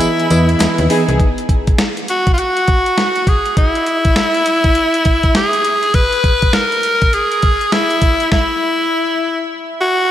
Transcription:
Already playing: E3 B3 E4 G#4 D#5
0.00 closed hi-hat, tambourine
0.20 closed hi-hat
0.30 E2 E3 B3 B4 D#5, closed hi-hat, tambourine
0.49 closed hi-hat
0.60 D#2, snare, clap, closed hi-hat, tambourine
0.78 D#2, closed hi-hat
0.89 E3 B3 D#4 E4 G#4, open hi-hat
1.09 C2, closed hi-hat
1.20 kick, closed hi-hat
1.38 closed hi-hat
1.49 kick, closed hi-hat
1.67 kick, closed hi-hat
1.78 snare, closed hi-hat
1.97 closed hi-hat
2.08 F#4, closed hi-hat
2.27 kick, closed hi-hat
2.34 F4
2.38 F#4, closed hi-hat
2.57 closed hi-hat
2.68 kick, closed hi-hat
2.86 closed hi-hat
2.98 snare, closed hi-hat
3.16 closed hi-hat
3.27 G#4, kick, closed hi-hat
3.46 closed hi-hat
3.57 E4, kick, closed hi-hat
3.75 closed hi-hat
3.86 closed hi-hat
4.05 kick, closed hi-hat
4.16 snare, closed hi-hat
4.34 closed hi-hat
4.46 closed hi-hat
4.64 kick, closed hi-hat
4.75 closed hi-hat
4.94 closed hi-hat
5.05 kick, closed hi-hat
5.23 kick, closed hi-hat
5.35 G#4, snare, closed hi-hat
5.53 closed hi-hat
5.65 closed hi-hat
5.83 closed hi-hat
5.94 B4, kick, closed hi-hat
6.13 closed hi-hat
6.24 kick, closed hi-hat
6.42 kick, closed hi-hat
6.53 A#4, snare, closed hi-hat
6.72 closed hi-hat
6.83 closed hi-hat
7.02 kick, closed hi-hat
7.13 G#4, closed hi-hat
7.32 closed hi-hat
7.42 kick, closed hi-hat
7.61 closed hi-hat
7.72 E4, snare, closed hi-hat
7.90 closed hi-hat
8.02 kick, closed hi-hat
8.20 closed hi-hat
8.32 E4, kick, snare
9.81 F#4

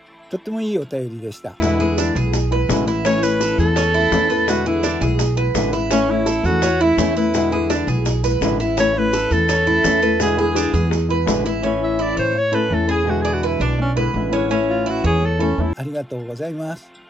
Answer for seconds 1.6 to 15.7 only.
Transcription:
Already playing: E2 E4 B4
1.62 B2 D3 G#3 B3 E4, high bongo, maracas
1.80 D3 G#3 B3 E4 G#4
1.98 D4, high bongo, maracas
2.15 B1 G#3 B3 E4 G#4, high bongo, maracas
2.33 muted nylon-string guitar stroke, high bongo, maracas
2.51 G#3 B3 E4 B4, high bongo
2.69 A1 B2 D3 G#3 B3 E4, high bongo, low bongo, maracas
2.87 G#3 B3 E4, high bongo, maracas
3.04 E3 A3 C#4 E4 C#5, high bongo, maracas
3.23 A3 C#4 E4 B4, maracas
3.41 A4, high bongo, maracas
3.58 E2 A3 C#4 E4 A4, maracas
3.76 C#4, muted nylon-string guitar stroke, high bongo, maracas
3.94 A3 C#4 E4
4.11 E2 E3 A3 C#4 E4, high bongo, low bongo, maracas
4.30 A3 C#4 E4 B4, maracas
4.47 B2 D3 G#3 B3 E4 F#4, high bongo, maracas
4.65 D3 G#3 B3 E4 G#4
4.83 D4, high bongo, maracas
5.01 B1 G#3 B3 E4 G#4, high bongo, maracas
5.19 muted nylon-string guitar stroke, high bongo, maracas
5.37 G#3 B3 E4 B4, high bongo
5.54 A1 B2 D3 G#3 B3 E4, high bongo, low bongo, maracas
5.72 G#3 B3 E4, high bongo, maracas
5.91 E3 A3 C#4 E4, high bongo, maracas
6.08 A3 C#4 E4
6.26 A4, high bongo, maracas
6.44 E2 A3 C#4 E4 F#4, maracas
6.62 C#4, muted nylon-string guitar stroke, high bongo, maracas
6.80 A3 C#4 E4
6.97 E2 E3 A3 C#4 E4, high bongo, low bongo, maracas
7.15 A3 C#4 E4 B4, maracas
7.34 B2 D3 G#3 B3 E4, high bongo, maracas
7.52 D3 G#3 B3 E4 G#4
7.70 D4, high bongo, maracas
7.87 B1 G#3 B3 E4 G#4, high bongo, maracas
8.06 muted nylon-string guitar stroke, high bongo, maracas
8.24 G#3 B3 E4 B4, high bongo, maracas
8.41 A1 B2 D3 G#3 B3 E4, high bongo, low bongo, maracas
8.59 G#3 E4, high bongo, maracas
8.77 E3 A3 C#4 E4 C#5, high bongo, maracas
8.95 A3 C#4 E4 B4
9.13 A4, high bongo, maracas
9.30 E2 A3 C#4 E4 A4, maracas
9.49 C#4, muted nylon-string guitar stroke, high bongo, maracas
9.67 A3 C#4 E4
9.84 E2 E3 A3 C#4 E4, high bongo, low bongo, maracas
10.01 A3 C#4 E4 B4, maracas
10.19 B2 D3 G#3 B3 E4 G#4, high bongo, maracas
10.37 D3 G#3 B3 E4 G#4
10.55 D4, high bongo, maracas
10.72 E2 G#3 B3 E4 G#4, high bongo, maracas
10.90 muted nylon-string guitar stroke, high bongo, maracas
11.09 G#3 B3 E4 B4, high bongo
11.26 A1 B2 D3 G#3 B3 E4, high bongo, low bongo, maracas
11.44 G#3 B3 E4, high bongo, maracas
11.62 E3 A3 C#4 E4
11.84 E5
11.99 E4 D5
12.17 A2 C5 C#5
12.35 C#5, muted nylon-string guitar stroke
12.52 A3 C#4 E4 A4 B4
12.69 E2 E3 A3 C#4 E4
12.74 A4
12.87 A3 C#4 E4 G#4
13.04 B2 D3 G#3 B3
13.09 E4 F#4
13.22 G#4 D5
13.34 F#4
13.43 E4 B4
13.60 B1 D4
13.78 C#4, muted nylon-string guitar stroke
13.96 D3 G#3 B3 E4 B4
14.14 A1 D3 G#3 B3 E4
14.31 D3 G#3 B3 C#4 E4
14.49 E3 A3 C#4 E4
14.69 F4
14.86 E4 F#4
15.04 E2 G#4 C#5
15.21 muted nylon-string guitar stroke
15.25 A4
15.39 A3 C#4 E4 A4
15.58 E2 E3 A3 C#4 E4

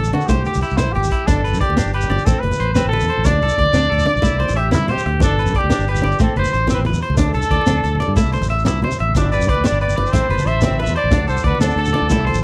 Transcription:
Already playing: A4
0.00 A1
0.04 low conga, shekere
0.13 D3 D4 F#4, closed hi-hat, muted conga
0.21 shekere
0.26 C2 A3 G4 C5, kick, closed hi-hat, shekere
0.31 low conga
0.45 G4, closed hi-hat, high conga, low conga, shekere
0.54 C2, muted conga, low conga, shekere
0.61 E4 G4, closed hi-hat
0.70 C2, low conga, shekere
0.77 B3 E4 C5, snare, closed hi-hat, low conga, shekere
0.88 A1
0.92 G#1 G4, closed hi-hat
0.96 high conga, low conga
1.04 low conga, shekere
1.11 E4, kick, closed hi-hat, shekere
1.26 G1 D4 A4, kick, closed hi-hat, muted conga, low conga, shekere
1.44 B4, closed hi-hat, low conga, shekere
1.53 G2, low conga, shekere
1.60 G4 D5, kick, closed hi-hat, high conga
1.69 D2, muted conga
1.77 B3 D4, snare, closed hi-hat, low conga, shekere
1.86 G1, low conga, shekere
1.93 G4 B4, closed hi-hat
2.01 high conga, low conga, shekere
2.10 G1 D4 D5, closed hi-hat, muted conga
2.18 shekere
2.25 A1 A3 C4 A4, kick, closed hi-hat, low conga, shekere
2.39 F#1 B4, closed hi-hat
2.44 high conga
2.51 muted conga, low conga, shekere
2.60 A1 C5, closed hi-hat
2.69 low conga
2.73 B3 C4 B4, snare, closed hi-hat, high conga, low conga, shekere
2.86 A1 A4
2.92 B4, closed hi-hat, muted conga
3.00 E2, low conga, shekere
3.08 C5, closed hi-hat
3.17 A1, high conga
3.25 D2 D4 D5, kick, closed hi-hat, muted conga, low conga, shekere
3.42 C2 A4, closed hi-hat, low conga, shekere
3.49 low conga, shekere
3.58 D2 D5, kick, closed hi-hat, high conga
3.66 muted conga
3.73 D2 C4 D4, snare, closed hi-hat, low conga, shekere
3.82 low conga, shekere
3.90 D2 A4, closed hi-hat
3.98 high conga, low conga, shekere
4.06 D4 D5, closed hi-hat, muted conga
4.16 B1, shekere
4.22 C2 A3 E4, kick, closed hi-hat, low conga, shekere
4.32 C2
4.39 C5, closed hi-hat, high conga
4.49 A1, muted conga, low conga, shekere
4.56 G4 E5, closed hi-hat
4.71 C2 B3 E4, snare, closed hi-hat, high conga, low conga, shekere
4.88 C3 G4 C5, closed hi-hat, muted conga
4.97 low conga, shekere
5.06 D2, muted clean electric guitar stroke, closed hi-hat
5.13 high conga
5.20 G1 D4 A4, kick, closed hi-hat, muted conga, low conga, shekere
5.37 B4, closed hi-hat, low conga, shekere
5.44 G2, low conga, shekere
5.53 D5, kick, closed hi-hat, high conga
5.58 G4, muted conga
5.64 D2
5.70 B3 D4, snare, closed hi-hat, low conga, shekere
5.79 G1, low conga, shekere
5.88 G4 B4, closed hi-hat
5.95 high conga, low conga, shekere
6.02 G1 D4 D5, closed hi-hat, muted conga
6.12 shekere
6.19 A1 A3 C4 A4, kick, closed hi-hat, low conga, shekere
6.36 F#1 B4 C5, closed hi-hat, high conga
6.44 muted conga, low conga, shekere
6.53 A1 C5, snare, closed hi-hat, shekere
6.60 low conga
6.67 B3 C4, snare, closed hi-hat, high conga, low conga, shekere
6.74 B4
6.78 A1
6.85 B4, closed hi-hat, muted conga
6.93 E2, low conga, shekere
7.02 C5, closed hi-hat
7.10 C#2, high conga
7.15 D2 D4 A4, kick, closed hi-hat, muted conga, low conga, shekere
7.34 C2 A4, closed hi-hat, shekere
7.42 low conga, shekere
7.50 D2 D5, kick, closed hi-hat, high conga, low conga
7.61 muted conga
7.66 D2 C4 D4, snare, closed hi-hat, low conga, shekere
7.84 D2 A4, closed hi-hat, shekere
7.95 high conga, low conga
8.00 D4 D5, closed hi-hat, muted conga, shekere
8.08 G2
8.16 C2 A3 E4, kick, closed hi-hat, low conga, shekere
8.24 C2, shekere
8.32 C5, closed hi-hat, high conga, shekere
8.41 A1, muted conga, low conga, shekere
8.49 E5, snare, closed hi-hat
8.59 shekere
8.65 C2 B3 E4, snare, closed hi-hat, high conga, low conga, shekere
8.82 C3 C5, closed hi-hat, muted conga
8.91 low conga, shekere
8.99 A1 E5, closed hi-hat
9.09 high conga
9.14 G1 D4 G5 B5 D6, muted steel-string acoustic guitar stroke, kick, closed hi-hat, muted conga, low conga, shekere
9.31 B4 D5, closed hi-hat, low conga, shekere
9.39 G2, low conga, shekere
9.47 B4 D5, kick, closed hi-hat, high conga
9.54 D2, muted conga
9.64 B3 D4 D5, snare, closed hi-hat, low conga, shekere
9.72 G1, low conga, shekere
9.81 B4 D5, closed hi-hat
9.88 high conga, shekere
9.96 G1 D4 C5 D5, closed hi-hat, muted conga
10.06 shekere
10.12 A1 A3 C4 A5 C6, kick, closed hi-hat, low conga, shekere
10.29 F#1 B4, closed hi-hat, high conga
10.39 muted conga, low conga, shekere
10.46 A1 C5 E5, snare, closed hi-hat
10.55 low conga
10.61 B3 C4, snare, closed hi-hat, high conga, low conga, shekere
10.70 A1
10.79 B4 E5, closed hi-hat, muted conga
10.86 E2, low conga, shekere
10.96 C5 D5, closed hi-hat
11.04 A1, high conga
11.10 D2 D4 F#5 D6, kick, closed hi-hat, muted conga, low conga, shekere
11.27 C2 A4 C5, closed hi-hat, low conga, shekere
11.37 low conga, shekere
11.44 D2 B4 D5, kick, closed hi-hat, high conga
11.55 muted conga
11.60 D2 C4 D4 A4, snare, closed hi-hat, low conga, shekere
11.70 low conga, shekere
11.76 D2 A4, closed hi-hat
11.85 high conga, low conga, shekere
11.93 D4 D5, closed hi-hat, muted conga
12.02 D2
12.09 C2 A3 E4 G5 C6 E6, kick, closed hi-hat, low conga, shekere
12.17 C2
12.27 C5, closed hi-hat, high conga
12.34 A1, muted conga, low conga, shekere

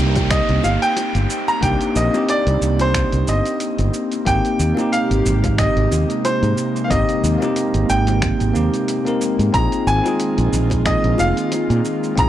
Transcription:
Already playing: C2 A#3 C4 D#4 G4 G5, downlifter
0.15 kick, closed hi-hat, high bongo, cabasa
0.30 D#5, finger snap, kick, closed hi-hat, cabasa
0.49 C2, closed hi-hat
0.63 G1 F5, high bongo, cabasa
0.82 G5, closed hi-hat, cabasa
0.97 closed hi-hat, high bongo, cabasa
1.15 G1, closed hi-hat, cabasa
1.30 cabasa
1.48 A#5, cabasa
1.61 C2 A#3 D4 D#4 G4 G5, kick, closed hi-hat, cabasa
1.81 closed hi-hat, cabasa
1.96 A#1 D#5, cabasa
2.11 A#3 C4, high bongo, cabasa
2.15 D#4 G4
2.29 D5, closed hi-hat, cabasa
2.47 C2, closed hi-hat, cabasa
2.61 C2, cabasa
2.79 C5, closed hi-hat, high bongo, cabasa
2.94 finger snap, kick, closed hi-hat, cabasa
3.12 C2, closed hi-hat, cabasa
3.28 G1 D#5, cabasa
3.46 closed hi-hat, cabasa
3.60 closed hi-hat, cabasa
3.78 G1, closed hi-hat, cabasa
3.94 cabasa
4.12 closed hi-hat, cabasa
4.25 G#1 C3 G#3 A#3 C4 D#4 G4 G5, kick, closed hi-hat, cabasa
4.45 closed hi-hat, cabasa
4.59 D#2, cabasa
4.75 A#3 C4 D#4, high bongo, cabasa
4.81 G4
4.92 F5, closed hi-hat, cabasa
5.11 G#1, closed hi-hat, cabasa
5.26 G#1, cabasa
5.44 kick, closed hi-hat, high bongo, cabasa
5.58 D#5, finger snap, kick, closed hi-hat, cabasa
5.76 G#1, closed hi-hat
5.91 D#2, high bongo, cabasa
6.10 closed hi-hat, cabasa
6.25 C5, closed hi-hat, high bongo, cabasa
6.43 G#2, closed hi-hat, cabasa
6.58 cabasa
6.76 cabasa
6.84 F5
6.88 G#1 A#3 C4 D#4 G4 D#5, kick, closed hi-hat, cabasa
7.09 closed hi-hat, cabasa
7.24 D#2, cabasa
7.38 A#3 C4, cabasa
7.42 D#4 G4, high bongo
7.56 closed hi-hat, cabasa
7.74 G#1, closed hi-hat, cabasa
7.89 G#1 G5, cabasa
8.07 closed hi-hat, high bongo, cabasa
8.22 finger snap, kick, closed hi-hat, cabasa
8.40 G#1, closed hi-hat, cabasa
8.54 D#2 A#3 C4 D#4 G4, cabasa
8.74 closed hi-hat, cabasa
8.88 closed hi-hat, cabasa
9.05 A#3 C4 D#4 A#4, closed hi-hat, cabasa
9.21 cabasa
9.39 G#2, closed hi-hat, cabasa
9.53 A#1 D#3 C4 D#4 F4 G#4 A#5, kick, closed hi-hat, cabasa
9.72 closed hi-hat, cabasa
9.87 G#1 G#5, cabasa
10.02 C4 D#4, high bongo, cabasa
10.06 F4 G#4
10.20 closed hi-hat, cabasa
10.38 A#1, closed hi-hat, cabasa
10.53 A#1, cabasa
10.70 kick, closed hi-hat, high bongo, cabasa
10.86 D#5, finger snap, kick, closed hi-hat, cabasa
11.04 A#1, closed hi-hat
11.18 F1 F5, high bongo, cabasa
11.37 closed hi-hat, cabasa
11.52 closed hi-hat, high bongo, cabasa
11.70 A#2, closed hi-hat, cabasa
11.85 cabasa
12.03 cabasa
12.16 A#1 C4 D#4 F4 G#4 F5 A#5, kick, closed hi-hat, cabasa

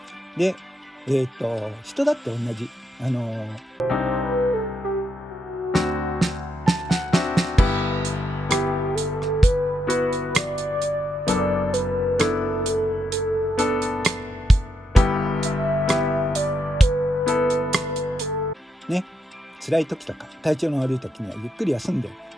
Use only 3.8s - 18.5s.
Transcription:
Already playing: B2 E4 G4 C5
3.90 C2 C3 C4 D4 D#4
4.22 B4
4.53 A4
4.84 G4
5.30 F#4
5.74 D2 D3 C4 D4 F#4, snare
6.21 snare
6.66 A5, snare
6.90 F#5, snare
7.13 C4 D4 F#4 E5, snare
7.37 snare
7.58 G1 G2 B3 E4 G4, kick, crash
8.05 closed hi-hat
8.49 B3 E4 G4, cross-stick, closed hi-hat
8.95 A4, closed hi-hat
9.22 cross-stick
9.43 B4, kick, closed hi-hat
9.87 B3 E4 F#4 B4, closed hi-hat
10.13 closed hi-hat
10.35 D5, cross-stick, closed hi-hat
10.58 closed hi-hat
10.82 closed hi-hat
11.27 F#1 F#2 B3 D4 A4 D5, closed hi-hat
11.73 B4, closed hi-hat
12.19 B3 D4 E4 A4, cross-stick, closed hi-hat
12.66 closed hi-hat
13.12 A4, closed hi-hat
13.58 B3 D4 A4, closed hi-hat
13.82 closed hi-hat
14.05 cross-stick, closed hi-hat
14.50 kick, closed hi-hat
14.95 G1 G2 B3 E4 G4, kick, closed hi-hat
15.43 E5, closed hi-hat
15.88 B3 E4 G4, cross-stick, closed hi-hat
16.35 D5, closed hi-hat
16.81 B4, kick, closed hi-hat
17.26 B3 E4 A4, closed hi-hat
17.50 closed hi-hat
17.73 cross-stick, closed hi-hat
17.96 closed hi-hat
18.19 A4, closed hi-hat

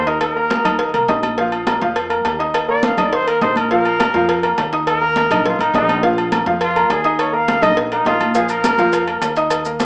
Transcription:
Already playing: D#2
0.06 D#4 A#4 D#5 D#6, cowbell, high conga
0.21 A#4, cowbell, high conga, low agogo
0.36 A#3 A#4 A#5, high conga
0.50 cowbell, high conga, low timbale, low agogo
0.65 D#2 D#4 D#5 D#6, cowbell, high conga, low conga, low agogo
0.79 cowbell, high conga
0.94 C2 A#3 A#4 A#5, high conga, low agogo
1.08 A#1 D#4 D#5 D#6, cowbell, high conga, low timbale, low agogo
1.23 high conga, low agogo
1.37 F3 F4 F5, cowbell, high conga
1.52 low agogo
1.67 A#3 A#4 A#5, cowbell, high conga, low timbale, low agogo
1.81 F2 F3 F4 F5, cowbell, high conga
1.95 cowbell, high conga, low agogo
2.10 A#3 A#4 A#5, high conga, low agogo
2.25 D#2, cowbell, high conga, low timbale, low agogo
2.39 D#4 D#5 D#6, cowbell, high conga
2.54 cowbell, high conga, low agogo
2.68 A#3 A#4 D5 A#5, high conga
2.83 F5, cowbell, high conga, low timbale, low agogo
2.97 D#2 D#4 D5 D#5 D#6, cowbell, high conga, low conga, low agogo
3.12 C5, cowbell, high conga
3.27 A#3 A#4 A#5, high conga, low agogo
3.41 A#1 D#4 C5 D#5 D#6, cowbell, high conga, low timbale, low agogo
3.56 A#4, high conga, low agogo
3.71 F3 F4 A#4 F5, cowbell, high conga
3.85 high conga, low agogo
3.99 A#3 A#4 A#5, cowbell, high conga, low timbale, low agogo
4.14 F2 F3 F4 F5, cowbell, high conga
4.29 cowbell, high conga, low agogo
4.43 A#3 A#4 A#5, high conga, low agogo
4.58 D#2, cowbell, high conga, low timbale, low agogo
4.72 D#4 D#5 D#6, cowbell, high conga
4.87 A#4, cowbell, high conga, low agogo
5.01 A#3 A#4 A#5, high conga
5.16 cowbell, high conga, low timbale, low agogo
5.30 A#1 D#4 D#5 D#6, cowbell, high conga, low conga, low agogo
5.45 F4, cowbell, high conga, low conga
5.59 A1 A#3 D#4 A#4 A#5, high conga, low agogo
5.73 A#1 D#4 D#5 D#6, cowbell, high conga, low timbale, low agogo
5.89 high conga, low agogo
6.03 F3 F4 F5, cowbell, high conga
6.17 high conga, low agogo
6.32 A#3 A#4 A#5, cowbell, high conga, low timbale, low agogo
6.46 F2 F3 F4 F5, cowbell, high conga
6.61 F4, cowbell, high conga, low agogo
6.76 A#3 A#4 A#5, high conga, low agogo
6.90 D#2 G#4, cowbell, high conga, low timbale, low agogo
7.04 D#4 D#5 D#6, cowbell, high conga
7.19 C#5, cowbell, high conga, low agogo
7.33 A#3 A#4 F5 A#5, high conga
7.48 cowbell, high conga, low timbale, low agogo
7.62 A#1 D#4 D#5 D#6, cowbell, high conga, low conga, low agogo
7.77 cowbell, high conga
7.92 A#3 D#4 A#4 A#5, high conga, low agogo
8.05 A#1 D#4 F4 D#5 D#6, cowbell, high conga, low timbale, low agogo
8.21 high conga, low agogo
8.35 F3 F4 G#4 F5, cowbell, high conga, maracas
8.49 A#4, high conga, low agogo, maracas
8.64 A#3 A#4 A#5, cowbell, high conga, low timbale, low agogo, maracas
8.78 F2 F3 F4 F5, cowbell, high conga, maracas
8.93 cowbell, high conga, low agogo, maracas
9.07 A#3 A#4 A#5, high conga, low agogo
9.22 D#2, cowbell, high conga, low timbale, low agogo, maracas
9.36 D#4 D#5 D#6, cowbell, high conga, maracas
9.50 cowbell, high conga, low agogo, maracas
9.65 A#3 A#4 A#5, high conga, maracas
9.80 cowbell, high conga, low timbale, low agogo, maracas

